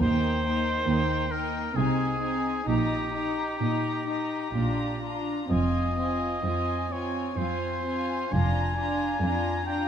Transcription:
0.01 0.75 D#2 soft
0.01 0.43 A#3 soft
0.01 0.44 D#4 soft
0.01 1.33 C5 medium
0.01 0.44 G5 soft
0.45 0.87 A#3 soft
0.45 0.86 D#4 soft
0.45 0.88 G5 soft
0.87 1.63 D#2 soft
0.87 1.30 A#3 soft
0.87 1.29 D#4 soft
0.87 1.31 G5 soft
1.30 1.75 A#3 soft
1.30 1.74 D#4 soft
1.30 1.78 A#4 medium
1.30 1.75 G5 soft
1.75 2.54 C2 soft
1.75 2.54 C3 soft
1.75 2.19 C4 soft
1.75 2.19 D#4 soft
1.75 2.68 G#4 soft
1.75 2.21 G#5 soft
2.20 2.66 C4 soft
2.20 2.66 D#4 soft
2.20 2.67 G#5 soft
2.67 3.48 A#1 soft
2.67 3.47 A#2 soft
2.67 3.13 D#4 soft
2.67 4.99 G4 soft
2.67 3.14 A#5 soft
3.14 3.60 D#4 soft
3.14 3.60 A#5 soft
3.61 4.42 A#2 soft
3.61 4.05 D#4 soft
3.61 4.07 D#4 soft
3.61 4.07 A#5 soft
4.06 4.53 D#4 soft
4.06 4.54 D#4 soft
4.06 4.54 A#5 soft
4.54 5.37 A#1 soft
4.54 5.38 A#2 soft
4.54 5.02 D4 soft
4.54 5.01 F4 soft
4.54 5.03 A#5 soft
5.03 5.50 D4 soft
5.03 5.49 F4 soft
5.03 5.50 A#5 soft
5.50 6.31 F1 soft
5.50 6.31 F2 soft
5.50 5.96 C4 soft
5.50 5.97 F4 soft
5.50 6.93 D#5 soft
5.50 5.97 G#5 soft
5.98 6.44 C4 soft
5.98 6.44 F4 soft
5.98 6.44 G#5 soft
6.44 7.24 F2 soft
6.44 6.90 C4 soft
6.44 6.90 F4 soft
6.44 6.91 G#5 soft
6.91 7.35 C4 soft
6.91 7.36 F4 soft
6.91 7.38 C#5 soft
6.91 7.38 G#5 soft
7.36 8.20 F2 soft
7.36 7.83 C4 soft
7.36 7.84 F4 soft
7.36 8.34 C5 soft
7.40 7.86 G#5 soft
7.84 8.32 C4 soft
7.84 8.32 F4 soft
7.88 8.34 G#5 soft
8.32 9.10 F1 soft
8.32 9.09 F2 soft
8.32 8.76 D4 soft
8.32 8.77 F4 soft
8.32 9.65 G#5 medium
8.32 8.78 A#5 soft
8.77 9.21 D4 soft
8.77 9.21 F4 soft
8.77 9.22 A#5 soft
9.22 9.88 F2 soft
9.22 9.64 D4 soft
9.22 9.66 F4 soft
9.22 9.66 A#5 soft
9.65 9.88 D4 soft
9.65 9.88 F4 soft
9.65 9.88 G5 soft
9.65 9.88 A#5 soft

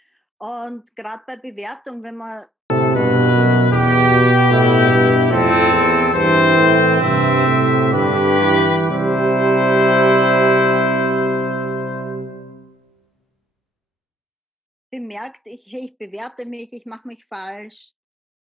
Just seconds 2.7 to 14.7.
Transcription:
2.70 2.94 A2 medium
2.70 2.97 C3 loud
2.70 2.94 A4 medium
2.95 3.32 G2 medium
2.95 3.73 B2 loud
2.95 3.71 B4 loud
3.33 3.72 F#2 medium
3.72 4.10 E2 medium
3.72 5.33 B2 loud
3.72 5.28 G4 loud
3.72 4.48 G4 loud
4.11 4.50 B2 medium
4.51 4.92 A2 loud
4.51 5.30 E4 loud
4.91 5.31 G2 medium
5.31 5.74 F2 loud
5.31 5.85 A2 medium
5.31 6.13 C4 loud
5.31 6.13 A4 loud
5.72 6.13 E2 medium
6.14 6.56 G2 medium
6.14 6.98 E3 loud
6.14 7.89 C4 loud
6.14 7.00 C5 loud
6.56 7.00 A2 medium
7.01 7.46 G2 medium
7.01 7.92 C3 loud
7.01 7.91 E5 medium
7.47 7.94 A2 medium
7.92 8.73 G2 loud
7.92 8.40 D3 medium
7.92 8.88 G4 loud
7.92 8.74 B4 loud
8.41 8.90 E3 medium
8.90 12.26 C3 medium
8.90 12.26 G3 loud
8.90 12.27 E4 loud
8.90 12.27 C5 loud

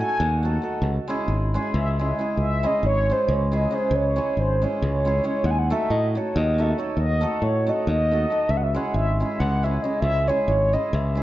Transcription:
0.00 0.16 A3 medium
0.00 0.16 D#4 soft
0.00 0.16 F#4 medium
0.00 0.17 A4 medium
0.00 0.35 G#5 loud
0.20 0.57 D#2 loud
0.35 0.41 G#5 medium
0.40 0.59 A3 medium
0.40 1.07 F#5 medium
0.44 0.60 D#4 medium
0.44 0.60 F#4 soft
0.44 0.60 A4 medium
0.62 0.78 A3 medium
0.62 0.79 D#4 soft
0.62 0.79 F#4 soft
0.62 0.79 A4 medium
0.82 0.98 C#2 loud
1.08 1.53 G#3 medium
1.08 1.25 C#4 medium
1.08 1.25 E4 medium
1.08 1.26 G#4 medium
1.28 1.56 G#1 medium
1.54 1.98 G#3 medium
1.54 1.71 C#4 medium
1.54 1.71 E4 medium
1.54 1.71 G#4 medium
1.73 2.11 C#2 loud
1.73 1.95 E5 loud
1.99 2.17 G#3 medium
1.99 2.15 C#4 soft
1.99 2.15 E4 soft
1.99 2.15 G#4 medium
1.99 2.17 E5 medium
2.19 2.42 G#3 soft
2.19 2.34 C#4 soft
2.19 2.34 E4 medium
2.19 2.35 G#4 medium
2.37 2.65 C#2 medium
2.37 2.68 E5 loud
2.63 3.08 G#3 medium
2.63 2.79 C#4 medium
2.63 2.79 E4 medium
2.63 2.80 G#4 medium
2.63 2.85 D#5 loud
2.83 3.10 G#1 medium
2.83 3.14 C#5 loud
3.10 3.50 G#3 medium
3.10 3.26 C#4 soft
3.10 3.26 E4 medium
3.10 3.26 G#4 medium
3.10 3.34 C5 loud
3.28 3.66 C#2 loud
3.28 3.54 C#5 medium
3.52 3.69 G#3 medium
3.52 3.67 C#4 soft
3.52 3.67 E4 medium
3.52 3.68 G#4 medium
3.56 3.76 D#5 medium
3.71 4.15 G#3 medium
3.71 3.86 C#4 medium
3.71 3.87 E4 medium
3.71 3.87 G#4 medium
3.71 3.96 C5 medium
3.91 4.18 C#2 loud
3.91 4.41 C#5 loud
4.16 4.60 G#3 medium
4.16 4.32 C#4 medium
4.16 4.33 E4 medium
4.16 4.33 G#4 medium
4.37 4.64 G#1 medium
4.37 4.65 C5 loud
4.62 5.04 G#3 medium
4.62 4.78 C#4 medium
4.62 4.79 E4 soft
4.62 4.79 G#4 medium
4.62 4.83 C#5 medium
4.82 5.19 C#2 loud
4.82 5.47 C#5 loud
5.05 5.22 G#3 medium
5.05 5.21 C#4 soft
5.05 5.21 E4 medium
5.05 5.22 G#4 medium
5.24 5.49 G#3 medium
5.24 5.40 C#4 medium
5.24 5.40 E4 medium
5.24 5.40 G#4 medium
5.44 5.71 D#2 loud
5.44 5.52 F#5 loud
5.51 5.60 G#5 loud
5.59 5.74 F#5 loud
5.70 5.86 A3 medium
5.70 5.86 D#4 medium
5.70 5.86 F#4 medium
5.70 5.87 A4 medium
5.70 5.92 E5 loud
5.90 6.17 A2 medium
5.90 6.18 D#5 loud
6.15 6.31 A3 medium
6.15 6.31 D#4 medium
6.15 6.32 F#4 medium
6.15 6.32 A4 medium
6.15 6.38 C#5 medium
6.36 6.72 D#2 loud
6.36 6.62 D#5 loud
6.58 6.74 A3 medium
6.58 6.74 D#4 medium
6.58 6.74 F#4 medium
6.58 6.74 A4 medium
6.58 6.65 E5 medium
6.64 6.71 D#5 medium
6.70 6.80 E5 medium
6.78 6.93 A3 soft
6.78 6.93 D#4 medium
6.78 6.93 F#4 medium
6.78 6.94 A4 medium
6.78 6.96 C#5 medium
6.97 7.24 D#2 medium
6.97 7.39 D#5 loud
7.21 7.38 A3 medium
7.21 7.38 D#4 medium
7.21 7.38 F#4 medium
7.21 7.39 A4 medium
7.42 7.69 A2 medium
7.42 7.71 C#5 loud
7.67 7.83 A3 medium
7.67 7.83 D#4 medium
7.67 7.84 F#4 soft
7.67 7.84 A4 medium
7.67 7.89 D#5 medium
7.87 8.24 D#2 loud
7.87 8.52 D#5 loud
8.11 8.26 A3 medium
8.11 8.27 D#4 soft
8.11 8.27 F#4 medium
8.11 8.27 A4 medium
8.30 8.45 A3 soft
8.30 8.46 D#4 soft
8.30 8.46 F#4 medium
8.30 8.46 A4 medium
8.49 8.77 C#2 loud
8.49 8.59 E5 loud
8.57 8.65 F#5 medium
8.63 8.78 E5 loud
8.74 9.19 G#3 medium
8.74 8.91 C#4 medium
8.74 8.92 E4 medium
8.74 8.92 G#4 medium
8.74 8.95 F#5 loud
8.94 9.22 G#1 medium
8.94 9.19 E5 loud
9.20 9.62 G#3 medium
9.20 9.37 C#4 soft
9.20 9.37 E4 medium
9.20 9.37 G#4 medium
9.20 9.41 E5 loud
9.40 9.77 C#2 loud
9.40 9.65 F#5 loud
9.63 9.83 G#3 medium
9.63 9.79 C#4 medium
9.63 9.80 E4 medium
9.63 9.80 G#4 medium
9.63 9.84 E5 loud
9.82 10.26 G#3 medium
9.82 9.99 C#4 medium
9.82 9.99 E4 medium
9.82 9.99 G#4 medium
9.82 10.00 D#5 medium
10.00 10.30 C#2 loud
10.00 10.29 E5 loud
10.28 10.72 G#3 medium
10.28 10.44 C#4 medium
10.28 10.44 E4 medium
10.28 10.44 G#4 medium
10.28 10.47 C#5 loud
10.48 10.75 G#1 medium
10.48 10.75 C#5 loud
10.73 11.14 G#3 medium
10.73 10.90 C#4 medium
10.73 10.89 E4 medium
10.73 10.90 G#4 medium
10.73 10.96 D#5 medium
10.93 11.22 C#2 loud
10.93 11.22 E5 loud
11.15 11.22 G#3 medium
11.15 11.22 C#4 soft
11.15 11.22 E4 medium
11.15 11.22 G#4 medium

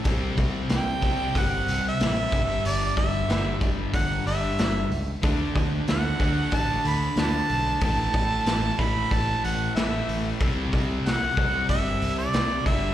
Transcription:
0.04 0.28 C2 medium
0.04 1.00 C3 medium
0.04 1.03 G3 medium
0.04 1.00 C4 medium
0.04 kick medium
0.04 open hi-hat medium
0.37 0.61 C2 medium
0.37 kick medium
0.37 open hi-hat soft
0.69 0.93 C2 medium
0.69 snare medium
0.69 open hi-hat medium
0.77 1.41 G5 medium
1.01 1.26 C2 medium
1.01 1.97 C3 medium
1.01 1.98 G3 medium
1.01 1.97 C4 medium
1.01 kick medium
1.01 open hi-hat soft
1.35 1.59 G1 medium
1.35 1.85 F#5 medium
1.35 kick medium
1.35 open hi-hat medium
1.68 1.91 C2 medium
1.68 open hi-hat soft
1.88 2.63 E5 medium
1.98 2.24 A1 medium
1.98 2.29 C3 medium
1.98 2.30 G3 medium
1.98 2.31 C4 medium
1.98 snare medium
1.98 open hi-hat medium
2.31 2.56 G1 medium
2.31 3.27 G2 medium
2.31 3.28 D3 medium
2.31 3.28 G3 medium
2.31 kick medium
2.31 open hi-hat soft
2.65 2.89 G1 medium
2.65 2.95 D5 medium
2.65 open hi-hat medium
2.97 3.20 G1 medium
2.97 3.58 E5 medium
2.97 kick medium
2.97 open hi-hat soft
3.28 3.53 G1 medium
3.28 4.24 G2 medium
3.28 4.24 D3 medium
3.28 4.24 G3 medium
3.28 snare medium
3.28 open hi-hat medium
3.61 3.85 G1 medium
3.61 kick medium
3.61 open hi-hat soft
3.94 4.17 G1 medium
3.94 4.24 F#5 medium
3.94 kick medium
3.94 open hi-hat medium
4.25 4.49 G1 medium
4.25 4.90 G2 medium
4.25 4.89 D3 medium
4.25 4.88 G3 medium
4.25 4.87 E5 medium
4.25 open hi-hat soft
4.58 4.82 G1 medium
4.58 snare medium
4.58 open hi-hat soft
4.91 5.14 C#2 medium
4.91 open hi-hat soft
5.22 5.47 D2 medium
5.22 6.18 D3 medium
5.22 6.21 A3 medium
5.22 6.18 D4 medium
5.22 kick loud
5.22 open hi-hat medium
5.55 5.79 D2 medium
5.55 kick medium
5.55 open hi-hat soft
5.88 6.11 D2 medium
5.88 6.50 F#5 medium
5.88 snare medium
5.88 open hi-hat medium
6.19 6.44 D2 medium
6.19 7.16 D3 medium
6.19 7.16 A3 medium
6.19 7.15 D4 medium
6.19 kick medium
6.19 open hi-hat soft
6.51 6.76 A1 medium
6.51 6.83 A5 medium
6.51 kick medium
6.51 open hi-hat medium
6.85 7.08 D2 medium
6.85 7.22 B5 medium
6.85 open hi-hat soft
7.16 7.40 D2 medium
7.16 7.80 D3 medium
7.16 7.80 A3 medium
7.16 7.81 D4 medium
7.16 snare medium
7.16 open hi-hat medium
7.20 7.83 A5 medium
7.49 7.73 B1 medium
7.49 open hi-hat soft
7.81 8.05 A1 medium
7.81 8.77 A2 medium
7.81 8.81 E3 medium
7.81 8.78 A3 medium
7.81 8.81 A5 medium
7.81 kick loud
7.81 open hi-hat medium
8.14 8.38 A1 medium
8.14 kick medium
8.14 open hi-hat soft
8.46 8.70 A1 medium
8.46 snare medium
8.46 open hi-hat medium
8.79 9.03 A1 medium
8.79 9.75 E3 medium
8.79 9.75 A3 medium
8.79 9.14 B5 medium
8.79 kick medium
8.79 open hi-hat soft
8.83 9.75 A2 medium
9.11 9.35 A1 medium
9.11 9.44 A5 medium
9.11 kick medium
9.11 open hi-hat medium
9.44 9.67 A1 medium
9.44 9.74 F#5 medium
9.44 open hi-hat soft
9.75 10.00 A1 medium
9.75 10.39 A2 medium
9.75 10.40 E3 medium
9.75 10.40 A3 medium
9.75 10.21 E5 medium
9.75 snare medium
9.75 open hi-hat medium
10.08 10.32 A1 medium
10.08 open hi-hat soft
10.40 10.64 C2 medium
10.40 11.35 C3 medium
10.40 11.38 G3 medium
10.40 11.36 C4 medium
10.40 kick medium
10.40 open hi-hat medium
10.73 10.96 C2 medium
10.73 kick medium
10.73 open hi-hat soft
11.05 11.29 C2 medium
11.05 11.66 F#5 medium
11.05 snare medium
11.05 open hi-hat medium
11.37 11.61 C2 medium
11.37 12.33 C3 medium
11.37 12.33 G3 medium
11.37 12.32 C4 medium
11.37 kick medium
11.37 open hi-hat soft
11.69 11.93 G1 medium
11.69 12.15 E5 medium
11.69 kick medium
11.69 open hi-hat medium
12.01 12.26 C2 medium
12.01 open hi-hat soft
12.18 12.63 D5 medium
12.33 12.57 C2 medium
12.33 12.65 C3 medium
12.33 12.66 G3 medium
12.33 12.66 C4 medium
12.33 snare medium
12.33 open hi-hat medium
12.66 12.90 G1 medium
12.66 12.93 G2 medium
12.66 12.93 D3 medium
12.66 12.93 G3 medium
12.66 12.93 E5 medium
12.66 kick medium
12.66 open hi-hat soft

